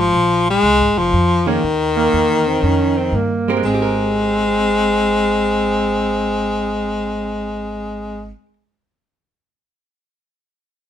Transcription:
Already playing: upright bass G#1
0.00 baritone saxophone F3
0.12 upright bass A#1
0.50 baritone saxophone G#3
0.63 upright bass C2
0.80 upright bass G#1
0.97 upright bass F1, baritone saxophone F3
1.13 upright bass F2
1.46 hollow-body jazz guitar D#3 A#3 C#4 G#4, baritone saxophone D#3
1.63 upright bass D#2
1.96 alto saxophone A#3
2.13 upright bass E2
2.47 alto saxophone C4
2.63 upright bass F2, alto saxophone C#4
2.97 alto saxophone C4
3.12 upright bass G2, alto saxophone A#3
3.48 hollow-body jazz guitar G#3 C4 G4 A#4
3.57 hollow-body jazz guitar G#3
3.63 upright bass G#1, baritone saxophone G#3, alto saxophone C4
3.67 hollow-body jazz guitar C4
3.74 hollow-body jazz guitar G4
3.82 hollow-body jazz guitar A#4

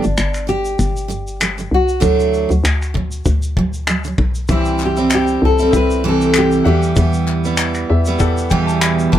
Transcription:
Already playing: nylon-string guitar D4
0.02 fm bass G1, steel-string acoustic guitar G2 D3 G3, shaker
0.18 fm bass G1, finger snap, shaker
0.34 finger snap, shaker
0.47 steel-string acoustic guitar G2 D3 G3, nylon-string guitar G4, shaker
0.65 shaker
0.79 fm bass G1, kick, shaker
0.97 shaker
1.08 steel-string acoustic guitar G2 D3 G3, shaker
1.27 shaker
1.40 steel-string acoustic guitar G2 D3 G3, finger snap, shaker
1.58 steel-string acoustic guitar G2 D3 G3, shaker
1.71 fm bass C2, nylon-string guitar F#4
1.89 shaker
2.00 fm bass D2, steel-string acoustic guitar D3 F#3 A3 D4 E4, kick, shaker
2.20 shaker
2.34 shaker
2.49 fm bass D2, steel-string acoustic guitar D3 F#3, shaker
2.64 fm bass D2, finger snap, shaker
2.82 finger snap, shaker
2.94 steel-string acoustic guitar D3 F#3, kick
3.12 shaker
3.25 fm bass D2, kick, shaker
3.42 shaker
3.57 steel-string acoustic guitar D3 F#3, kick
3.73 shaker
3.87 steel-string acoustic guitar D3 F#3, finger snap, shaker
4.04 steel-string acoustic guitar D3 F#3, shaker
4.18 fm bass B1, kick
4.35 shaker
4.48 fm bass C2, steel-string acoustic guitar E3 G3 C4 E4, grand piano C4 G4 E5, nylon-string guitar E4, kick, shaker
4.65 shaker
4.78 clap, shaker
4.85 nylon-string guitar G4
4.96 steel-string acoustic guitar G3 C4 E4, shaker
5.11 finger snap, clap, shaker
5.15 nylon-string guitar G4
5.27 shaker
5.42 fm bass C2, nylon-string guitar A4
5.59 steel-string acoustic guitar G3 C4 E4, shaker
5.71 fm bass C2, grand piano C4 G4 E5, kick, shaker
5.76 nylon-string guitar B4
5.90 shaker
6.04 steel-string acoustic guitar C3 E3 G3 C4 E4
6.08 nylon-string guitar A4
6.21 shaker
6.34 finger snap, clap, shaker
6.38 nylon-string guitar G4
6.51 shaker
6.63 fm bass E2, steel-string acoustic guitar E3 G3 B3, grand piano F#3 E5 F#5
6.68 grand piano G3, nylon-string guitar G4
6.83 shaker
6.96 fm bass E2, steel-string acoustic guitar E3 G3 B3, kick, shaker
7.13 shaker
7.28 clap
7.44 steel-string acoustic guitar E3 G3 B3, shaker
7.57 finger snap, clap, shaker
7.75 finger snap, shaker
7.90 fm bass E2, grand piano E5
8.05 steel-string acoustic guitar E3 G3 B3, shaker
8.19 fm bass E2, grand piano G3 G4 A4 F#5, kick, shaker
8.37 shaker
8.50 steel-string acoustic guitar E2 B2 E3 G3 B3, grand piano G5, kick, shaker
8.67 grand piano A5, shaker
8.81 grand piano B5, finger snap, clap, shaker
8.99 shaker
9.12 fm bass F#1, steel-string acoustic guitar E3 G3 B3 F#4, grand piano A5, kick

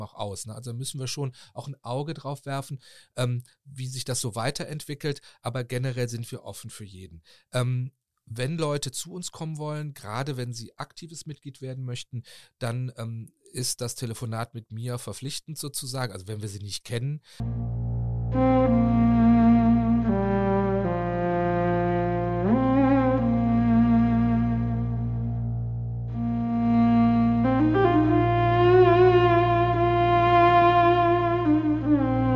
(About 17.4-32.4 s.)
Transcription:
Already playing: double bass A#1, horsehead fiddle A#3
18.34 horsehead fiddle C4
18.66 horsehead fiddle A#3
20.04 horsehead fiddle A#3
20.09 horsehead fiddle G3
20.84 horsehead fiddle F3
21.32 double bass A#1
22.53 horsehead fiddle C4
23.17 horsehead fiddle A#3
26.12 horsehead fiddle A#3
26.51 double bass A#1
27.44 horsehead fiddle C4
27.60 horsehead fiddle D#4
27.74 horsehead fiddle G4
27.84 horsehead fiddle F4
27.92 horsehead fiddle D#4 F4
28.06 horsehead fiddle F4
28.66 horsehead fiddle F#4
28.82 horsehead fiddle F4
29.00 horsehead fiddle F#4
29.16 horsehead fiddle F4
29.77 horsehead fiddle F4
31.46 horsehead fiddle D#4
31.65 double bass A#1
31.86 horsehead fiddle C4

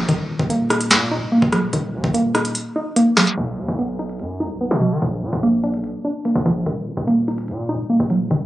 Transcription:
0.09 808-style bass D#1, synth pluck D#3, kick, closed hi-hat
0.29 808-style bass D1
0.39 808-style bass D#1, kick
0.50 synth pluck A#3, closed hi-hat
0.70 synth pluck D#4, cross-stick, closed hi-hat
0.81 closed hi-hat
0.91 808-style bass A#2, snare, clap, closed hi-hat
1.11 synth pluck D#4
1.17 808-style bass D#1
1.32 synth pluck A#3
1.42 808-style bass D#1, kick
1.52 synth pluck F#3, cross-stick, closed hi-hat
1.73 808-style bass D#1, synth pluck D#3, closed hi-hat
1.94 808-style bass D#2
2.04 808-style bass D#1, kick
2.14 synth pluck A#3, closed hi-hat
2.35 synth pluck D#4, cross-stick, closed hi-hat
2.45 closed hi-hat
2.55 closed hi-hat
2.76 synth pluck D#4
2.96 synth pluck A#3, closed hi-hat
3.17 synth pluck F#3, cross-stick, snare, clap, open hi-hat
3.27 snare
3.37 808-style bass B1, synth pluck B2
3.58 808-style bass D#2
3.68 808-style bass B1
3.79 synth pluck B3, closed hi-hat
3.99 synth pluck D#4, closed hi-hat
4.09 closed hi-hat
4.19 808-style bass F#2, closed hi-hat
4.40 synth pluck D#4
4.45 808-style bass B1
4.61 synth pluck B3
4.71 808-style bass B2
4.81 synth pluck F#3, closed hi-hat
4.92 808-style bass D#3
5.02 808-style bass A#1, synth pluck A#2, closed hi-hat
5.22 808-style bass A#2
5.33 808-style bass A#1
5.43 synth pluck A#3, closed hi-hat
5.63 synth pluck D4, closed hi-hat
5.74 808-style bass B1, closed hi-hat
5.84 closed hi-hat
6.05 synth pluck D4
6.25 synth pluck A#3, closed hi-hat
6.35 808-style bass A#1
6.46 808-style bass A#1, synth pluck F3, closed hi-hat
6.66 808-style bass D#1, synth pluck D#3, closed hi-hat
6.87 808-style bass D1
6.97 808-style bass D#1
7.07 synth pluck A#3, closed hi-hat
7.28 synth pluck D#4, closed hi-hat
7.38 closed hi-hat
7.48 808-style bass A#2, closed hi-hat
7.69 synth pluck D#4
7.74 808-style bass D#1
7.90 synth pluck A#3
8.00 808-style bass D#1
8.10 synth pluck F#3, closed hi-hat
8.31 808-style bass D#1, synth pluck D#3, closed hi-hat

